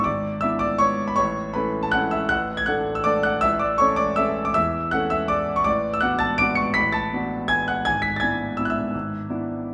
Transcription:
grand piano
0.04 G#1 D5 D6
0.41 B3 D4 E4 E5 E6
0.59 D5 D6
0.78 C#5 C#6
1.08 B5
1.16 A1 C#5 C#6
1.54 A3 C#4 E4 B4 B5
1.83 A5
1.92 A3 C#4 E4 F#5 F#6
2.11 E5 E6
2.29 A1 F#5 F#6
2.57 G#6
2.66 A3 D4 A4 F#5 F#6
2.95 E6
3.04 A3 D4 A4 D5 D6
3.23 F#5 F#6
3.41 A1 E5 E6
3.59 D5 D6
3.78 A3 C#4 A4 C#5 C#6
3.96 D5 D6
4.16 A3 C#4 A4 E5 E6
4.45 D6
4.54 E2 E5 E6
4.91 A3 C#4 A4 F#5 F#6
5.10 E5 E6
5.28 D5 D6
5.56 C#6
5.64 A1 D5 D6
5.94 E6
6.01 B3 D4 F#4 F#5 F#6
6.19 A5 A6
6.38 B3 D4 F#4 D6 D7
6.55 C#6 C#7
6.74 A1 B5 B6
6.92 A5 A6
7.13 B3 D4 F#4
7.48 G#5 G#6
7.68 F#5 F#6
7.85 G#1 G#5 G#6
8.02 B6
8.16 G#6 A6
8.21 B3 D4 E4 G#5
8.57 B3 D4 E4 E6
8.65 F#6
8.70 E5 E6
8.95 G#1
9.30 B3 D4 E4

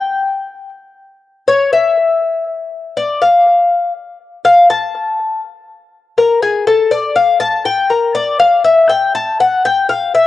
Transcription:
cuban tres
Already playing: G5
1.48 C#5
1.73 E5
2.97 D5
3.22 F5
4.45 F5
4.70 A5
6.18 A#4
6.42 G#4
6.67 A4
6.91 D5
7.16 F5
7.40 A5
7.65 G5
7.90 A#4
8.15 D5
8.40 F5
8.64 E5
8.89 G5
9.15 A5
9.40 F#5
9.65 G5
9.89 F5
10.15 E5

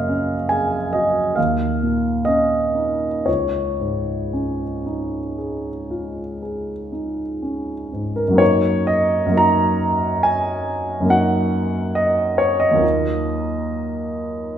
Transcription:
grand piano
Already playing: F#2 C#3 A#3 D#5 F5
0.09 C#4
0.49 G#4 G#5
0.93 F#4 D#5
1.36 D#2 F5
1.83 A#2
2.25 C#4 D#5
2.75 D#4
3.26 C#2 C#5
3.80 G#2
4.33 C#4
4.86 D#4
5.38 G#4
5.91 F4
6.42 G#4
6.92 D#4
7.42 C#4
7.93 G#2
8.16 A#4
8.28 F#2 F#3
8.33 A#3 D#4
8.38 F#4 C#5
8.87 D#5
9.26 F#2 F#3
9.31 A#3 D#4
9.36 F#4 A#5
10.23 G#5
11.00 F#2 F#3
11.04 A#3 D#4
11.10 F#4 F#5
11.95 D#5
12.38 C#5
12.60 D#5
12.71 D#2 F#3
12.76 A#3 D#4
12.81 F4

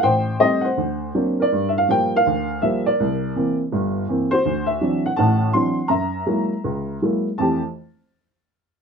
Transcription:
upright piano
0.03 A1 C5 G5
0.40 G3 A3 C4 D#5
0.61 C5 F#5
0.77 D2
1.15 F#3 A#3 C4 D4
1.40 A#4 D5
1.52 G2
1.69 E5
1.78 F5
1.89 F3 G3 A#3 G5
2.16 A#4 F5
2.27 D2
2.62 F3 G3 A#3 E5
2.86 A#4 D5
3.00 C2
3.36 E3 A#3 C4
3.72 G1 G2
4.09 E3 A#3 C4
4.31 F#4 C5
4.45 D2
4.66 E5
4.81 E3 F#3 C4 D4
5.06 F#5
5.16 A1 A2 F#5 A5
5.53 E3 F#3 C4 D4 C6
5.88 F#2 E5 A#5
6.26 F#3 G#3 A#3 E4
6.64 C#2
7.02 F#3 G#3 A#3 E4
7.38 F2 E3 A3 G4 A5

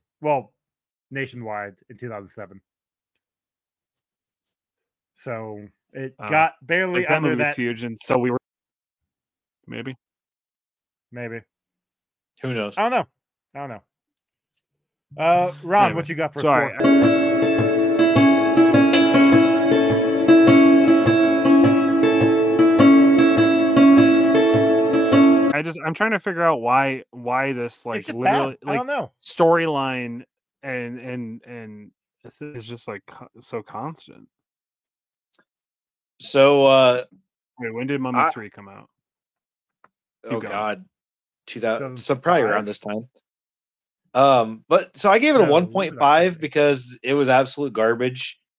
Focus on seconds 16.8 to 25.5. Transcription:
steel-string acoustic guitar
Already playing: A2 E4
16.84 C#4
17.02 A2 E4
17.42 A4
17.58 A2
17.99 E4
18.16 A2 C#4
18.57 E4
18.74 A2 C#4
18.93 E4
19.14 C#4
19.32 A2 E4
19.71 A4
19.90 A2
20.28 E4
20.47 A2 C#4
20.88 E4
21.06 A2 E4
21.45 C#4
21.64 A2 E4
22.03 A4
22.20 A2
22.59 E4
22.79 A2 C#4
23.18 E4
23.37 A2 E4
23.76 C#4
23.97 A2 E4
24.35 A4
24.54 A2
24.93 E4
25.12 A2 C#4

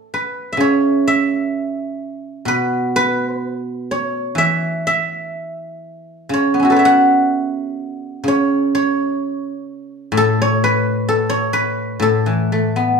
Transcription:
guzheng
Already playing: A4 B4 C#5 E5 F#5
0.14 B4
0.53 E5
0.57 C#3 C#5
1.07 E5
2.45 B2 B4
2.96 B4
3.91 C#5
4.35 E3 E5
4.87 E5
6.29 C#3
6.34 C#5
6.54 B3
6.60 C#4 E4
6.65 F#4
6.70 A4 B4
6.76 C#5 E5
6.85 F#5
8.24 C#3
8.28 C#5
8.75 C#5
10.12 A2
10.17 A4
10.42 C#5
10.64 B4
11.09 A4
11.29 C#5
11.53 B4
12.00 A2 A4
12.26 E3
12.52 A3
12.76 B3

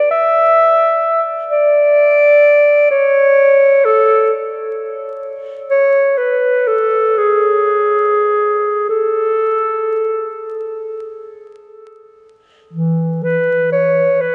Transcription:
clarinet
0.11 E5
1.51 D5
2.91 C#5
3.85 A4
5.70 C#5
6.17 B4
6.67 A4
7.17 G#4
8.89 A4
12.73 E3
13.23 B4
13.72 C#5
14.21 B4

